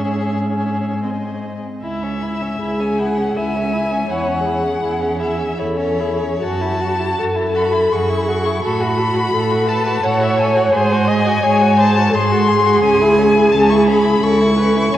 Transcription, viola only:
Already playing: C#4
1.04 C4
2.61 G#4
3.37 E5
4.09 C#5
4.46 G#4
5.59 A4
6.00 G#4
6.43 F#4
7.19 A4
7.93 G#4
8.64 F#4
9.33 A4
9.68 B4
10.04 C#5
10.73 C5
11.08 D#5
11.43 C#5
11.78 C5
12.13 G#4
14.22 A4
14.58 B4
14.93 C#5

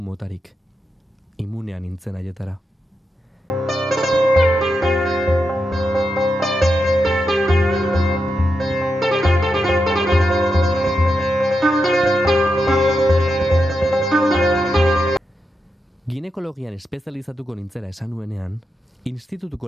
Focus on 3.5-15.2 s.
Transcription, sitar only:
3.69 D5
3.91 C5
3.97 A4
4.03 C5
4.36 A4
4.61 G4
4.82 F4
5.05 C5
5.72 C5
5.95 C5
6.16 C5
6.42 D5
6.61 C5
6.84 C5
7.05 A4
7.28 G4
7.48 F4
7.72 C5
7.93 C5
8.60 C5
9.02 A4
9.11 G4
9.23 F4
9.42 A4
9.54 G4
9.64 F4
9.86 A4
9.95 G4
10.07 F4 C5
10.19 C5
10.30 C5
10.41 C5
10.51 C5
10.62 C5
10.74 C5
10.84 C5
11.06 C5
11.19 C5
11.40 C5
11.51 C5
11.62 D4
11.72 C5
11.84 F4
11.93 C5
12.06 C5
12.27 G4
12.57 C5
12.68 C4
12.77 C5
12.88 C5
12.98 C5
13.09 C5
13.19 C5
13.28 C5
13.39 C5
13.50 C5
13.59 C5
13.69 C5
13.82 C5
13.91 C5
14.02 C5
14.11 D4
14.22 C5
14.31 F4
14.41 C5
14.54 C5
14.65 C5
14.74 G4
14.86 C5
14.95 C5
15.07 C5

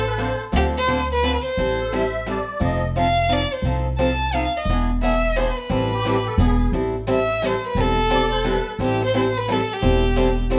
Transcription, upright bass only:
Already playing: A1
0.53 D2
1.57 A1
2.61 F1
3.62 C2
4.65 E1
5.70 A1
6.38 E1
6.72 A1
7.75 E1
8.79 A1
9.83 E1

